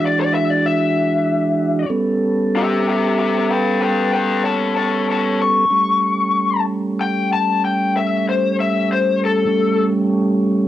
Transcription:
Already playing: E3 G#3 D4 F#4
0.06 D5
0.21 D5
0.35 E5
0.50 D5
0.66 E5
1.90 G3 B3 C#4 A4
2.56 G4 E5
2.89 G4 E5
3.19 G4 E5
3.51 B4 G5
3.82 B4 G5
4.13 B4 G5
4.44 C#5 A5
4.77 C#5 A5
5.10 C#5 A5
5.42 C#6
5.70 G3 A3 C#4
7.01 G5
7.33 A5
7.65 G5
7.97 E5
8.29 C5
8.60 E5
8.93 C5
9.25 A4
9.46 G3 A3 C#4

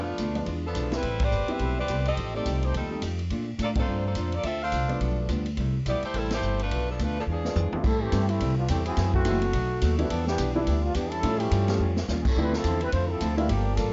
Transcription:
Already playing: F2 F3 A3 B3 D4 F4
0.18 D2 B2 F3 A3 D4, kick, hi-hat pedal, ride
0.35 F3 G#3 B3 D4, ride
0.46 E2 E3 G#3 D4 F4, kick, ride
0.66 F3 B3 D4 A4
0.74 B1 E3 G#3 D4 F4, kick, hi-hat pedal, ride
0.91 G3 B3 C4 E4 B4, snare, ride
0.95 E4
1.02 A1 A3 C4 G4 B4, kick, ride
1.20 C4 G4 B4 D5, kick, ride
1.31 G1 A3 C4 G4 B4, hi-hat pedal
1.48 G3 B3 C4 E4 G4 B4 E5, muted upright bass stroke, ride
1.59 B1 A3 C4 G4 B4, kick, ride
1.79 C4 G4 B4 D5
1.88 C2 G3 A3 B3 C4 G4 B4, kick, hi-hat pedal, ride
2.05 C4 G4 A4 D#5, ride
2.17 A1 F3 A3 D#4 G4, kick, ride
2.34 G3 A3 C4 D#4 G4 A4 D5
2.46 C2 F3 A3 D#4 G4, kick, hi-hat pedal, ride
2.63 A3 D#4 G4 C5, ride
2.74 D#2 F3 G3 A3 C4 D#4 G4 A4, kick, ride
2.90 G3 A3 C4 D#4
3.01 F2 F3 A3 D#4 G4, kick, hi-hat pedal, ride
3.19 ride
3.30 A#2 A3 D4 F4, kick, ride
3.58 A2 A#2 A3 D4 F4 A4, kick, hi-hat pedal, ride
3.62 A#3 F4 D5
3.75 F3 A3 A#3 C4 D4 A4 C5, kick, ride
3.80 F4
3.86 G2 A#2 A3 D4 F4
4.07 A#3 F4 A4 C5
4.15 F2 A#2 A3 D4 F4, kick, hi-hat pedal, ride
4.32 A#3 F4 A4 D5, ride
4.43 D2 D3 A3 C4 F4 A4 E5, kick, ride
4.63 D4 A4 C5 F5
4.72 C2 D3 A3 C4 F4, kick, hi-hat pedal, ride
4.88 F3 A3 B3 D4, ride
5.00 B1 G2 F3 B3 D4, kick, ride
5.28 D2 G2 F3 B3 D4, kick, hi-hat pedal, ride
5.46 ride
5.57 C2 C3 G3 A3 E4, kick, ride
5.85 B1 C3 G3 A3 B3 E4 G4 D5, kick, hi-hat pedal, ride
6.02 A3 E4 G4 C5, muted upright bass stroke, ride
6.14 A1 C3 G3 A3 C4 E4 A4, kick, ride
6.30 A3 E4 G4 C5, snare, ride
6.41 G1 C3 G3 A3 E4, hi-hat pedal
6.59 A3 D4 F4 B4, ride
6.71 B1 B2 F3 A3 D4, kick, ride
6.90 F3 B3 D4 A4
6.99 D2 B2 F3 A3 D4 F4 B4, kick, hi-hat pedal, ride
7.19 F3 B3 D4 A4
7.27 E2 E3 G#3 D4 F4
7.31 F3 B3 D4 G#4
7.45 G#3 B3 D4 F4, snare
7.55 F2 E3 G#3 D4 F4, floor tom, hi-hat pedal
7.72 A2 G3 G#3 B3 C4 D4 E4 F4, muted upright bass stroke, floor tom
7.83 A2 G3 C4 E4 A4, kick, crash
8.02 E3 A3 C4 G4
8.12 G2 A2 G3 A3 B3 C4 E4, kick, hi-hat pedal, ride
8.29 G3 A3 C4 E4, ride
8.39 C2 A2 G3 C4 E4, kick, ride
8.58 G3 B3 D4 F4
8.68 E2 A2 E3 G3 A3 C4 E4 G4, kick, hi-hat pedal, ride
8.85 F#3 C4 E4 G#4, ride
8.96 F#2 E3 A3 C4, kick, snare, ride
9.14 E3 A3 C4 F#4, kick
9.25 F#1 F#2 E3 F#3 G#3 A3 C4 E4, kick, hi-hat pedal, ride
9.42 ride
9.53 B1 B2 F#3 A3 D#4, kick, ride
9.81 D#2 B2 F#3 A3 D#4, kick, hi-hat pedal, ride
9.98 D#3 E3 G3 A3 B3 D4 E4 F#4, ride
10.10 E2 E3 F3 B3 D4 G4 A4, kick, ride
10.27 E3 B3 D4 G4, snare
10.38 B1 E3 B3 D4 G4, kick, hi-hat pedal, ride
10.55 E3 G3 B3 D4 E4
10.66 D2 E3 B3 D4 G4, kick, ride
10.82 G3 B3 D4 F4
10.94 E2 E3 B3 D4 G4, kick, hi-hat pedal, ride
11.10 G3 C#4 E4 A4, ride
11.22 A2 F3 G3 A3 C#4 E4 F4, kick, ride
11.39 E3 A3 C#4 G4, ride
11.51 G2 A2 G3 C#4 F4, kick, hi-hat pedal, ride
11.68 F3 G3 A3 C#4 G4, snare, ride
11.79 F2 A2 G3 C#4 F4
11.97 snare
12.08 D#2 A2 G3 C#4 F4, snare, hi-hat pedal
12.21 G#4
12.25 G3 C#4 E4 A4, kick, crash
12.36 D2 D3 F3 G3 A3 C4 D4 E4 B4, kick
12.53 F3 C4 E4 A4, snare
12.64 E2 D3 F3 C4 E4, kick, hi-hat pedal, ride
12.81 G3 C4 E4 B4, ride
12.92 F2 D3 F3 A3 C4 E4 F4 C5, kick, ride
13.11 F3 C4 E4 A4
13.21 D2 D3 F3 C4 E4, kick, hi-hat pedal, ride
13.37 E3 G3 A3 A#3 C4 D4 E4 F4, ride
13.49 G1 F3 G3 A#3 D4 F4 G4 A4, kick, ride
13.77 A1 F3 G3 A#3 D4 F4 A4, kick, hi-hat pedal, ride

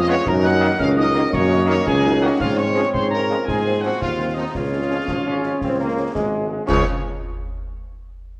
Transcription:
Already playing: F2 F4 G#4 C#5
0.00 D#5
0.08 G#3 B3 C#4 C#5 C#6
0.25 F#2 D#4 A#4 D#5 A#5, concert bass drum, snare, crash
0.43 F#3 A#3 D#4 F#5 F#6
0.60 D#3 F#3 A#3 D#4
0.79 C#2 C#4 F5 F6, concert bass drum, snare
0.97 F#3 A#3 D#4 D#5 D#6
1.14 D#3 F#3 A#3 D#4, snare
1.32 F#2 A#3 C#5 C#6, concert bass drum, snare
1.51 F#3 A#3 D#4
1.66 D#3 F#3 A#3 D#4 C#5 C#6
1.85 C#2 C#4 G#4 G#5, concert bass drum, snare
2.04 F#3 A#3 D#4
2.22 D#3 F#3 A#3 D#4 F#4 F#5
2.40 G#2 C4 F4 C#5 F5, concert bass drum, snare, crash
2.57 F3 G#3 C#4 C#5 C#6
2.75 F3 G#3 C#4
2.93 G#2 C5 C6, concert bass drum, snare
3.10 F3 G#3 C#4 A#4 A#5
3.29 F3 G#3 C#4, snare
3.45 G#2 G#4 C5 G#5, concert bass drum, snare
3.65 F3 A#3 C4
3.81 F3 A#3 C4 F#4 F#5
3.99 D#2 F4 F5, concert bass drum, snare
4.18 F3 A#3 C4
4.34 F3 A#3 C4 D#4 D#5
4.52 C#2 C#4 F4 G#4 C#5 F5, concert bass drum, snare, crash
4.72 F3 G#3 C#4
4.90 F3 G#3 C#4
5.08 G#1 F3, concert bass drum, snare
5.26 F3 G#3 C#4
5.43 F3 G#3 C#4, snare
5.61 C#2 C4, concert bass drum, snare
5.80 F3 G#3 A#3 C#4
5.97 F3 G#3 C#4
6.14 G#1 G#3, concert bass drum, snare
6.32 F3 G#3 C#4
6.49 F3 G#3 C#4
6.66 C#2 F3 G#3 C#4 G#4 C#5 F5 C#6, concert bass drum, snare, crash

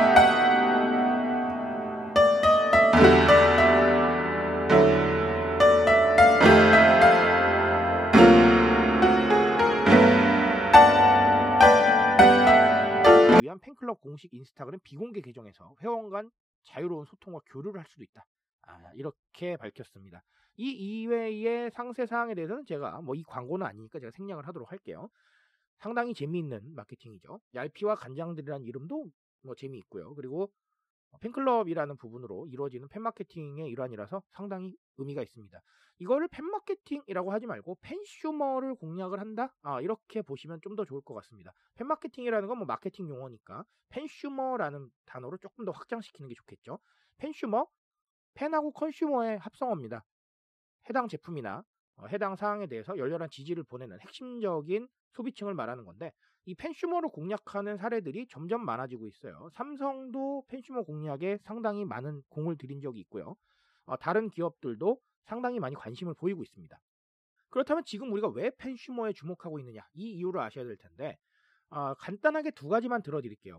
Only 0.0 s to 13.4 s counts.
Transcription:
Already playing: B2 A3 D#4 G4 E5 F#5
0.16 F#5
2.16 D5
2.43 D#5
2.73 E5
2.93 E2 D3
3.01 G3 F#4
3.28 D5
3.58 E5
4.69 D3 F#3 E4
5.60 D5
5.87 E5
6.18 F5
6.41 F2 D#3 A3
6.46 G4
6.73 E5
7.01 F5
8.13 D2 C3 F#3 A#3
8.18 F4
9.02 F#4
9.30 G#4
9.59 A#4
9.86 G2 F#3 A3
9.92 B3
10.73 D5 F#5 A5
11.61 B4 D5 G5
12.19 G3 B3 F#5
12.47 E5
13.04 F4 A4 D5
13.29 B2 F3
13.35 A3

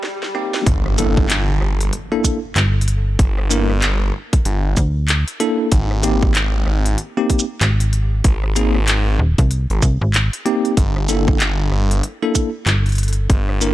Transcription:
Already playing: swell
0.03 snare
0.23 snare
0.35 A#3 C4 D#4 G4
0.54 snare
0.66 G1, kick, closed hi-hat, impact
0.86 cross-stick
0.98 A#3 D4 E4 A4, closed hi-hat, shaker
1.17 kick
1.30 clap, closed hi-hat
1.61 G1, cross-stick
1.81 closed hi-hat
1.93 closed hi-hat
2.12 A#3 D4 E4 A4
2.24 kick, closed hi-hat, shaker
2.56 G1, clap, closed hi-hat
2.81 closed hi-hat
2.88 closed hi-hat
3.19 G1, kick, closed hi-hat
3.38 cross-stick
3.51 A#3 D4 E4 A#4, closed hi-hat, shaker
3.70 cross-stick
3.82 clap, closed hi-hat
4.33 kick, closed hi-hat
4.45 G1, closed hi-hat
4.77 D2, kick, closed hi-hat, shaker
5.08 clap, closed hi-hat
5.28 closed hi-hat
5.40 A#3 D4 E4 A4, closed hi-hat
5.72 G#1, kick, closed hi-hat
5.91 cross-stick
6.03 A#3 C4 D#4 G4, closed hi-hat, shaker
6.23 kick
6.35 clap, closed hi-hat
6.66 G#1, cross-stick
6.86 closed hi-hat
6.98 closed hi-hat
7.17 A#3 C4 D#4 G4
7.30 kick, closed hi-hat
7.39 shaker
7.61 G#1, clap, closed hi-hat
7.80 closed hi-hat
7.93 closed hi-hat
8.24 G#1, kick, closed hi-hat
8.44 cross-stick
8.56 A#3 C4 D#4 G#4, closed hi-hat, shaker
8.75 cross-stick
8.88 clap, closed hi-hat
9.19 D#1
9.38 C2, kick, closed hi-hat
9.51 closed hi-hat
9.70 G#1, closed hi-hat
9.82 C2, kick, closed hi-hat, shaker
10.01 G#1
10.14 clap, closed hi-hat
10.33 closed hi-hat
10.46 A#3 C4 D#4 G4, closed hi-hat
10.65 closed hi-hat
10.77 G1, kick, closed hi-hat
10.96 cross-stick
11.09 A#3 D4 E4 A4, closed hi-hat, shaker
11.28 kick
11.40 clap, closed hi-hat
11.72 G1, cross-stick
11.91 closed hi-hat
12.03 closed hi-hat
12.23 A#3 D4 E4 A4
12.35 kick, closed hi-hat, shaker
12.66 G1, clap, closed hi-hat
12.86 closed hi-hat
12.89 closed hi-hat
12.92 closed hi-hat
12.95 closed hi-hat
12.98 closed hi-hat
13.03 closed hi-hat
13.08 closed hi-hat
13.13 closed hi-hat
13.30 G1, kick, closed hi-hat
13.49 cross-stick
13.61 A#3 D4 E4 A#4, closed hi-hat, shaker

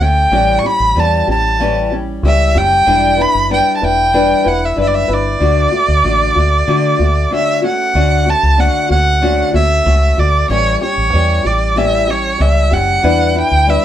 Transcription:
0.00 D2 A3 C#4 G5
0.31 A1 A2 E3 G3 C#4 G4
0.59 C#6
0.63 G3 C#4 G4 B5
0.80 A1
0.96 E2 E3 G3 C#4 G4
1.00 A5
1.27 A1 G3 C#4 G4 A5
1.60 A2 E3 G3 C#4 G4
1.92 G3 C#4 G4
2.23 C#2 E3 G3 C#4 G4 E5
2.55 F#1 G3 C#4 G4 G5
2.86 E1 E3 G3 D4 E4 B4
3.17 D4 E4 B4
3.22 B5
3.35 F#1
3.50 G3 D4 E4 B4 G5
3.77 A5
3.82 E1 D4 E4 B4 G5
4.13 E3 G3 D4 E4 B4
4.44 E1 D4 E4 B4 F#5
4.65 E5
4.76 F#1 G3 D4 E4 B4
4.81 E5
4.87 D5
4.94 E5
5.08 G1 D4 E4 B4
5.13 D5
5.40 D2 D3 A3 F#4
5.71 A3 F#4
5.88 D2
6.04 A1 D3 A3 F#4
6.35 D2 A3 F#4
6.67 D3 A3 F#4
6.99 D2 A3 F#4
7.31 D3 A3 C#4 F#4 E5
7.62 A3 C#4 F#4
7.66 F#5
7.94 D2 D3 A3 C#4 F#4
8.26 A3 C#4 F#4
8.30 A5
8.43 C#2
8.57 D3 A3 C#4 F#4 F#5
8.89 D2 A3 C#4 F#4 F#5
9.22 D3 A3 C#4 F#4
9.53 D2 A3 C#4 F#4 E5
9.85 C#2 A3 C#4 F#4
10.17 D2 A3 F#4 D5
10.49 A1 A2 E3 G3 C#4 G4 C#5
10.81 G3 C#4 G4 C#5
10.97 A1
11.12 E2 E3 G3 C#4 G4
11.44 A1 G3 G4 D5
11.76 A2 E3 G3 C#4 G4 E5
12.07 G3 C#4 G4 C#5
12.39 C#2 E3 G3 C#4 G4 E5
12.71 F#1 G3 C#4 G4 F#5
13.03 E2 E3 G3 D4 E4 B4
13.34 D4 E4 B4 G5
13.51 D2
13.67 G3 D4 E4 B4 E5

